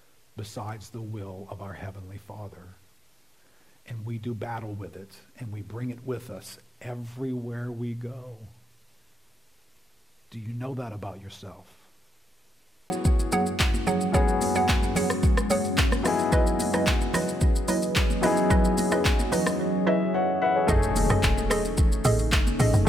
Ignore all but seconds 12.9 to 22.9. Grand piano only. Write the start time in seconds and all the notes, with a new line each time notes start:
Already playing: F#3 B3 C#4 F#4 G#4
14.12 F#3 B3 C#4 F#4
14.17 G#4
16.03 F#3 B3 D#4 E4
16.07 G#4
18.21 F#3 B3 D#4 E4
18.26 G#4
19.87 E5
20.14 C#5 F#5
20.42 B4 E5 F#5
20.56 G#4 C#5
20.67 A3 C#4 D#4
20.71 G#4
22.85 A3